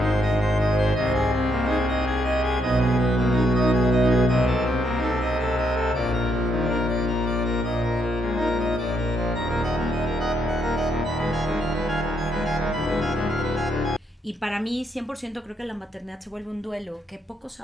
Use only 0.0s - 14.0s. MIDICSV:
0, 0, Header, 1, 2, 480
1, 0, Start_track
1, 0, Tempo, 554017
1, 833, Time_signature, 3, 2, 24, 8
1, 5635, Tempo, 569801
1, 8035, Tempo, 561272
1, 11979, End_track
2, 0, Start_track
2, 0, Title_t, "Pipe organ"
2, 0, Program_c, 0, 19
2, 0, Note_on_c, 0, 32, 79
2, 0, Note_on_c, 0, 44, 80
2, 0, Note_on_c, 0, 63, 61
2, 32, Note_on_c, 0, 72, 67
2, 101, Note_off_c, 0, 63, 0
2, 175, Note_off_c, 0, 72, 0
2, 194, Note_on_c, 0, 75, 71
2, 337, Note_off_c, 0, 75, 0
2, 355, Note_on_c, 0, 72, 67
2, 497, Note_off_c, 0, 72, 0
2, 519, Note_on_c, 0, 75, 72
2, 659, Note_off_c, 0, 75, 0
2, 676, Note_on_c, 0, 72, 71
2, 799, Note_off_c, 0, 32, 0
2, 799, Note_off_c, 0, 44, 0
2, 810, Note_off_c, 0, 72, 0
2, 827, Note_on_c, 0, 75, 99
2, 828, Note_on_c, 0, 36, 80
2, 829, Note_on_c, 0, 48, 81
2, 971, Note_off_c, 0, 75, 0
2, 992, Note_on_c, 0, 68, 72
2, 1134, Note_off_c, 0, 68, 0
2, 1156, Note_on_c, 0, 60, 61
2, 1296, Note_off_c, 0, 60, 0
2, 1310, Note_on_c, 0, 58, 62
2, 1433, Note_on_c, 0, 63, 64
2, 1445, Note_off_c, 0, 58, 0
2, 1469, Note_on_c, 0, 68, 71
2, 1538, Note_off_c, 0, 63, 0
2, 1611, Note_off_c, 0, 68, 0
2, 1629, Note_on_c, 0, 75, 70
2, 1771, Note_off_c, 0, 75, 0
2, 1788, Note_on_c, 0, 68, 67
2, 1930, Note_off_c, 0, 68, 0
2, 1947, Note_on_c, 0, 75, 74
2, 2090, Note_off_c, 0, 75, 0
2, 2106, Note_on_c, 0, 68, 71
2, 2230, Note_off_c, 0, 36, 0
2, 2231, Note_off_c, 0, 48, 0
2, 2243, Note_off_c, 0, 68, 0
2, 2269, Note_on_c, 0, 35, 81
2, 2271, Note_on_c, 0, 47, 81
2, 2273, Note_on_c, 0, 75, 94
2, 2414, Note_off_c, 0, 75, 0
2, 2432, Note_on_c, 0, 68, 75
2, 2573, Note_off_c, 0, 68, 0
2, 2588, Note_on_c, 0, 59, 62
2, 2730, Note_off_c, 0, 59, 0
2, 2749, Note_on_c, 0, 58, 61
2, 2871, Note_on_c, 0, 63, 64
2, 2884, Note_off_c, 0, 58, 0
2, 2913, Note_on_c, 0, 68, 66
2, 2977, Note_off_c, 0, 63, 0
2, 3053, Note_off_c, 0, 68, 0
2, 3074, Note_on_c, 0, 75, 66
2, 3111, Note_on_c, 0, 63, 65
2, 3213, Note_off_c, 0, 75, 0
2, 3216, Note_off_c, 0, 63, 0
2, 3233, Note_on_c, 0, 68, 66
2, 3372, Note_off_c, 0, 68, 0
2, 3395, Note_on_c, 0, 75, 74
2, 3476, Note_on_c, 0, 63, 68
2, 3533, Note_off_c, 0, 75, 0
2, 3556, Note_on_c, 0, 68, 67
2, 3578, Note_off_c, 0, 63, 0
2, 3671, Note_off_c, 0, 35, 0
2, 3672, Note_off_c, 0, 47, 0
2, 3687, Note_off_c, 0, 68, 0
2, 3712, Note_on_c, 0, 75, 93
2, 3714, Note_on_c, 0, 36, 77
2, 3714, Note_on_c, 0, 48, 80
2, 3853, Note_off_c, 0, 75, 0
2, 3873, Note_on_c, 0, 69, 70
2, 4014, Note_off_c, 0, 69, 0
2, 4037, Note_on_c, 0, 60, 63
2, 4176, Note_off_c, 0, 60, 0
2, 4193, Note_on_c, 0, 58, 56
2, 4313, Note_on_c, 0, 63, 56
2, 4327, Note_off_c, 0, 58, 0
2, 4352, Note_on_c, 0, 69, 63
2, 4418, Note_off_c, 0, 63, 0
2, 4493, Note_off_c, 0, 69, 0
2, 4512, Note_on_c, 0, 75, 63
2, 4653, Note_off_c, 0, 75, 0
2, 4675, Note_on_c, 0, 69, 61
2, 4816, Note_off_c, 0, 69, 0
2, 4834, Note_on_c, 0, 75, 67
2, 4976, Note_off_c, 0, 75, 0
2, 4993, Note_on_c, 0, 69, 62
2, 5122, Note_off_c, 0, 36, 0
2, 5122, Note_off_c, 0, 48, 0
2, 5129, Note_off_c, 0, 69, 0
2, 5150, Note_on_c, 0, 46, 73
2, 5151, Note_on_c, 0, 74, 85
2, 5152, Note_on_c, 0, 34, 72
2, 5296, Note_off_c, 0, 74, 0
2, 5312, Note_on_c, 0, 70, 64
2, 5456, Note_off_c, 0, 70, 0
2, 5478, Note_on_c, 0, 53, 54
2, 5620, Note_off_c, 0, 53, 0
2, 5637, Note_on_c, 0, 51, 52
2, 5753, Note_on_c, 0, 62, 53
2, 5770, Note_off_c, 0, 51, 0
2, 5797, Note_on_c, 0, 70, 58
2, 5859, Note_off_c, 0, 62, 0
2, 5936, Note_off_c, 0, 70, 0
2, 5959, Note_on_c, 0, 74, 59
2, 6097, Note_off_c, 0, 74, 0
2, 6120, Note_on_c, 0, 70, 54
2, 6259, Note_off_c, 0, 70, 0
2, 6272, Note_on_c, 0, 74, 57
2, 6415, Note_off_c, 0, 74, 0
2, 6431, Note_on_c, 0, 70, 57
2, 6558, Note_off_c, 0, 46, 0
2, 6559, Note_off_c, 0, 34, 0
2, 6568, Note_off_c, 0, 70, 0
2, 6593, Note_on_c, 0, 34, 61
2, 6593, Note_on_c, 0, 46, 64
2, 6593, Note_on_c, 0, 75, 72
2, 6737, Note_off_c, 0, 75, 0
2, 6754, Note_on_c, 0, 70, 59
2, 6897, Note_off_c, 0, 70, 0
2, 6913, Note_on_c, 0, 58, 47
2, 7056, Note_off_c, 0, 58, 0
2, 7077, Note_on_c, 0, 56, 44
2, 7198, Note_on_c, 0, 63, 47
2, 7212, Note_off_c, 0, 56, 0
2, 7238, Note_on_c, 0, 70, 51
2, 7303, Note_off_c, 0, 63, 0
2, 7379, Note_off_c, 0, 70, 0
2, 7399, Note_on_c, 0, 75, 55
2, 7525, Note_off_c, 0, 46, 0
2, 7526, Note_off_c, 0, 34, 0
2, 7533, Note_off_c, 0, 75, 0
2, 7552, Note_on_c, 0, 74, 69
2, 7554, Note_on_c, 0, 46, 64
2, 7555, Note_on_c, 0, 34, 60
2, 7696, Note_off_c, 0, 74, 0
2, 7719, Note_on_c, 0, 70, 56
2, 7860, Note_off_c, 0, 70, 0
2, 7877, Note_on_c, 0, 53, 51
2, 8011, Note_off_c, 0, 53, 0
2, 8019, Note_off_c, 0, 46, 0
2, 8020, Note_off_c, 0, 34, 0
2, 8031, Note_on_c, 0, 39, 69
2, 8032, Note_on_c, 0, 27, 66
2, 8032, Note_on_c, 0, 82, 77
2, 8140, Note_off_c, 0, 82, 0
2, 8153, Note_on_c, 0, 58, 52
2, 8155, Note_on_c, 0, 70, 56
2, 8260, Note_off_c, 0, 58, 0
2, 8262, Note_off_c, 0, 70, 0
2, 8276, Note_on_c, 0, 75, 48
2, 8276, Note_on_c, 0, 78, 53
2, 8377, Note_off_c, 0, 75, 0
2, 8377, Note_off_c, 0, 78, 0
2, 8397, Note_on_c, 0, 46, 58
2, 8398, Note_on_c, 0, 58, 54
2, 8503, Note_off_c, 0, 46, 0
2, 8504, Note_off_c, 0, 58, 0
2, 8518, Note_on_c, 0, 75, 57
2, 8624, Note_off_c, 0, 75, 0
2, 8638, Note_on_c, 0, 70, 56
2, 8745, Note_off_c, 0, 70, 0
2, 8758, Note_on_c, 0, 75, 51
2, 8760, Note_on_c, 0, 78, 61
2, 8860, Note_off_c, 0, 75, 0
2, 8861, Note_off_c, 0, 78, 0
2, 8879, Note_on_c, 0, 46, 53
2, 8986, Note_off_c, 0, 46, 0
2, 8996, Note_on_c, 0, 78, 60
2, 9104, Note_off_c, 0, 78, 0
2, 9120, Note_on_c, 0, 58, 58
2, 9120, Note_on_c, 0, 70, 60
2, 9227, Note_off_c, 0, 58, 0
2, 9227, Note_off_c, 0, 70, 0
2, 9242, Note_on_c, 0, 75, 52
2, 9244, Note_on_c, 0, 78, 58
2, 9343, Note_off_c, 0, 75, 0
2, 9344, Note_off_c, 0, 78, 0
2, 9366, Note_on_c, 0, 46, 56
2, 9444, Note_off_c, 0, 27, 0
2, 9444, Note_off_c, 0, 39, 0
2, 9465, Note_off_c, 0, 46, 0
2, 9481, Note_on_c, 0, 27, 67
2, 9481, Note_on_c, 0, 39, 66
2, 9482, Note_on_c, 0, 83, 79
2, 9588, Note_off_c, 0, 83, 0
2, 9598, Note_on_c, 0, 71, 55
2, 9599, Note_on_c, 0, 56, 55
2, 9707, Note_off_c, 0, 56, 0
2, 9707, Note_off_c, 0, 71, 0
2, 9720, Note_on_c, 0, 77, 49
2, 9720, Note_on_c, 0, 80, 51
2, 9822, Note_off_c, 0, 80, 0
2, 9823, Note_off_c, 0, 77, 0
2, 9842, Note_on_c, 0, 51, 58
2, 9842, Note_on_c, 0, 56, 56
2, 9949, Note_off_c, 0, 51, 0
2, 9949, Note_off_c, 0, 56, 0
2, 9957, Note_on_c, 0, 77, 62
2, 10066, Note_off_c, 0, 77, 0
2, 10080, Note_on_c, 0, 71, 56
2, 10188, Note_off_c, 0, 71, 0
2, 10197, Note_on_c, 0, 80, 58
2, 10198, Note_on_c, 0, 77, 55
2, 10301, Note_off_c, 0, 80, 0
2, 10302, Note_off_c, 0, 77, 0
2, 10320, Note_on_c, 0, 51, 59
2, 10428, Note_off_c, 0, 51, 0
2, 10445, Note_on_c, 0, 80, 58
2, 10551, Note_off_c, 0, 80, 0
2, 10563, Note_on_c, 0, 71, 56
2, 10564, Note_on_c, 0, 56, 57
2, 10670, Note_off_c, 0, 71, 0
2, 10671, Note_off_c, 0, 56, 0
2, 10684, Note_on_c, 0, 77, 56
2, 10685, Note_on_c, 0, 80, 58
2, 10785, Note_off_c, 0, 77, 0
2, 10786, Note_off_c, 0, 80, 0
2, 10803, Note_on_c, 0, 51, 57
2, 10889, Note_off_c, 0, 27, 0
2, 10889, Note_off_c, 0, 39, 0
2, 10905, Note_off_c, 0, 51, 0
2, 10918, Note_on_c, 0, 26, 70
2, 10918, Note_on_c, 0, 38, 70
2, 10918, Note_on_c, 0, 83, 87
2, 11028, Note_off_c, 0, 83, 0
2, 11040, Note_on_c, 0, 56, 57
2, 11040, Note_on_c, 0, 71, 63
2, 11148, Note_off_c, 0, 71, 0
2, 11149, Note_off_c, 0, 56, 0
2, 11160, Note_on_c, 0, 77, 51
2, 11161, Note_on_c, 0, 80, 58
2, 11263, Note_off_c, 0, 77, 0
2, 11264, Note_off_c, 0, 80, 0
2, 11281, Note_on_c, 0, 50, 59
2, 11281, Note_on_c, 0, 56, 57
2, 11388, Note_off_c, 0, 50, 0
2, 11388, Note_off_c, 0, 56, 0
2, 11400, Note_on_c, 0, 77, 60
2, 11507, Note_off_c, 0, 77, 0
2, 11520, Note_on_c, 0, 71, 59
2, 11626, Note_off_c, 0, 71, 0
2, 11635, Note_on_c, 0, 77, 57
2, 11635, Note_on_c, 0, 80, 64
2, 11737, Note_off_c, 0, 77, 0
2, 11737, Note_off_c, 0, 80, 0
2, 11751, Note_on_c, 0, 50, 59
2, 11860, Note_off_c, 0, 50, 0
2, 11871, Note_on_c, 0, 80, 65
2, 11979, Note_off_c, 0, 26, 0
2, 11979, Note_off_c, 0, 38, 0
2, 11979, Note_off_c, 0, 80, 0
2, 11979, End_track
0, 0, End_of_file